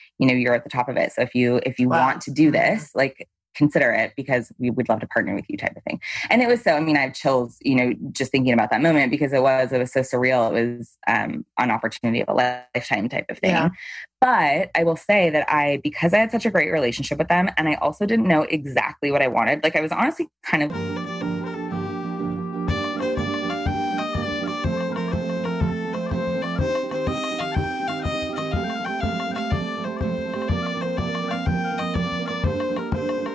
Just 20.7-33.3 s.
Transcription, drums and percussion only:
22.68 bodhran medium
22.84 bodhran medium
23.00 bodhran medium
23.17 bodhran medium
23.34 bodhran medium
23.50 bodhran medium
23.66 bodhran medium
23.74 bodhran soft
23.99 bodhran medium
24.15 bodhran medium
24.31 bodhran soft
24.48 bodhran medium
24.64 bodhran medium
24.81 bodhran medium
24.96 bodhran medium
25.13 bodhran medium
25.30 bodhran medium
25.45 bodhran medium
25.61 bodhran medium
25.70 bodhran soft
25.95 bodhran medium
26.11 bodhran medium
26.27 bodhran soft
26.44 bodhran medium
26.59 bodhran medium
26.75 bodhran medium
26.91 bodhran medium
27.07 bodhran medium
27.24 bodhran medium
27.40 bodhran medium
27.56 bodhran medium
27.64 bodhran soft
27.89 bodhran medium
28.05 bodhran medium
28.22 bodhran soft
28.38 bodhran medium
28.53 bodhran medium
28.70 bodhran medium
28.86 bodhran medium
29.03 bodhran medium
29.20 bodhran medium
29.36 bodhran medium
29.52 bodhran medium
29.60 bodhran soft
29.84 bodhran medium
30.01 bodhran medium
30.18 bodhran soft
30.34 bodhran medium
30.42 bodhran medium
30.49 bodhran medium
30.66 bodhran medium
30.82 bodhran medium
30.98 bodhran medium
31.15 bodhran medium
31.31 bodhran medium
31.47 bodhran medium
31.55 bodhran soft
31.79 bodhran medium
31.95 bodhran medium
32.12 bodhran soft
32.28 bodhran medium
32.44 bodhran medium
32.60 bodhran medium
32.76 bodhran medium
32.92 bodhran loud
33.09 bodhran medium
33.26 bodhran medium

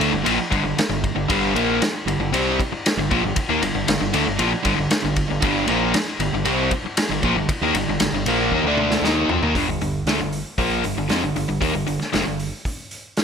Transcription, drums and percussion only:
0.01 ride medium
0.26 ride medium
0.52 kick medium
0.52 ride medium
0.78 snare loud
0.78 ride medium
1.04 kick medium
1.04 ride medium
1.30 kick loud
1.30 ride medium
1.56 ride medium
1.82 snare loud
1.82 ride medium
2.08 ride medium
2.34 ride medium
2.60 kick medium
2.60 ride medium
2.86 snare loud
2.86 ride loud
3.11 kick medium
3.11 ride medium
3.36 kick loud
3.36 ride medium
3.62 ride medium
3.88 snare loud
3.88 ride loud
4.14 ride medium
4.39 ride medium
4.65 kick medium
4.65 ride medium
4.91 snare loud
4.91 ride loud
5.16 kick medium
5.16 ride medium
5.42 kick loud
5.42 ride medium
5.68 ride medium
5.94 snare loud
5.94 ride medium
6.20 ride medium
6.45 ride medium
6.71 kick medium
6.71 ride medium
6.97 snare loud
6.97 ride loud
7.23 kick medium
7.23 ride medium
7.49 kick loud
7.49 ride medium
7.75 ride medium
8.00 snare loud
8.00 ride medium
8.26 ride medium
8.52 kick soft
8.77 mid tom medium
8.91 snare medium
9.04 snare medium
9.29 floor tom medium
9.42 floor tom medium
9.55 kick medium
9.55 open hi-hat medium
9.81 open hi-hat soft
10.07 snare medium
10.07 open hi-hat medium
10.33 open hi-hat soft
10.58 kick medium
10.58 open hi-hat soft
10.84 open hi-hat soft
11.09 snare loud
11.09 open hi-hat medium
11.36 open hi-hat soft
11.62 kick loud
11.62 open hi-hat medium
11.88 open hi-hat medium
12.01 snare soft
12.13 snare loud
12.13 open hi-hat medium
12.40 open hi-hat soft
12.65 kick medium
12.65 open hi-hat medium
12.91 open hi-hat soft
13.17 snare loud
13.17 open hi-hat medium

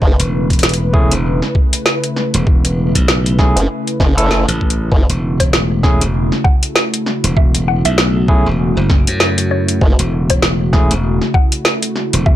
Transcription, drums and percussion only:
0.02 kick loud
0.20 closed hi-hat soft
0.50 kick medium
0.50 closed hi-hat soft
0.53 closed hi-hat soft
0.59 closed hi-hat soft
0.63 snare loud
0.63 closed hi-hat soft
0.69 closed hi-hat soft
0.73 closed hi-hat medium
0.94 kick loud
1.11 closed hi-hat medium
1.42 snare soft
1.55 kick loud
1.73 closed hi-hat medium
1.86 snare loud
2.04 closed hi-hat soft
2.16 snare soft
2.34 closed hi-hat medium
2.47 kick loud
2.65 closed hi-hat medium
2.95 kick medium
2.95 closed hi-hat medium
3.08 snare loud
3.26 closed hi-hat soft
3.39 kick loud
3.39 snare medium
3.57 closed hi-hat medium
3.87 closed hi-hat soft
4.00 kick loud
4.00 snare medium
4.18 closed hi-hat medium
4.31 snare loud
4.49 closed hi-hat medium
4.61 kick medium
4.70 closed hi-hat medium
4.92 kick loud
5.10 closed hi-hat medium
5.40 kick medium
5.40 closed hi-hat medium
5.53 snare loud
5.84 kick loud
5.84 snare medium
6.01 closed hi-hat medium
6.32 snare soft
6.45 kick loud
6.63 closed hi-hat medium
6.76 snare loud
6.94 closed hi-hat medium
7.06 snare soft
7.24 closed hi-hat medium
7.37 kick loud
7.55 closed hi-hat medium
7.85 closed hi-hat medium
7.98 snare loud
8.28 kick loud
8.90 kick loud
8.90 snare medium
9.07 closed hi-hat medium
9.20 snare loud
9.38 closed hi-hat medium
9.68 closed hi-hat medium
9.81 kick loud
9.99 closed hi-hat soft
10.30 kick medium
10.30 closed hi-hat medium
10.42 snare loud
10.73 kick loud
10.73 snare medium
10.91 closed hi-hat medium
11.21 snare soft
11.34 kick loud
11.52 closed hi-hat medium
11.65 snare loud
11.82 closed hi-hat medium
11.96 snare soft
12.13 closed hi-hat medium
12.26 kick loud

